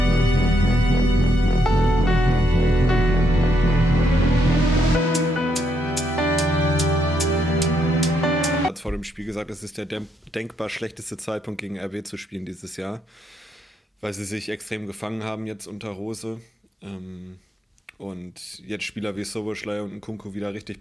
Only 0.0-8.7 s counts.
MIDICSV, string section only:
0, 0, Header, 1, 2, 480
1, 0, Start_track
1, 0, Key_signature, 1, "minor"
1, 0, Tempo, 410959
1, 18, Time_signature, 4, 2, 24, 8
1, 10143, End_track
2, 0, Start_track
2, 0, Title_t, "String section"
2, 0, Program_c, 0, 48
2, 0, Note_on_c, 0, 55, 78
2, 0, Note_on_c, 0, 59, 78
2, 0, Note_on_c, 0, 78, 88
2, 1936, Note_on_c, 0, 62, 76
2, 1937, Note_off_c, 0, 55, 0
2, 2218, Note_on_c, 0, 71, 79
2, 3361, Note_off_c, 0, 59, 0
2, 5776, Note_on_c, 0, 64, 78
2, 5778, Note_off_c, 0, 78, 0
2, 6114, Note_on_c, 0, 74, 81
2, 6437, Note_off_c, 0, 71, 0
2, 6437, Note_on_c, 0, 79, 84
2, 6949, Note_off_c, 0, 62, 0
2, 9616, Note_off_c, 0, 79, 0
2, 9618, Note_on_c, 0, 52, 75
2, 9928, Note_on_c, 0, 62, 93
2, 9957, Note_on_c, 0, 71, 81
2, 10143, Note_off_c, 0, 52, 0
2, 10143, Note_off_c, 0, 62, 0
2, 10143, Note_off_c, 0, 64, 0
2, 10143, Note_off_c, 0, 71, 0
2, 10143, Note_off_c, 0, 74, 0
2, 10143, End_track
0, 0, End_of_file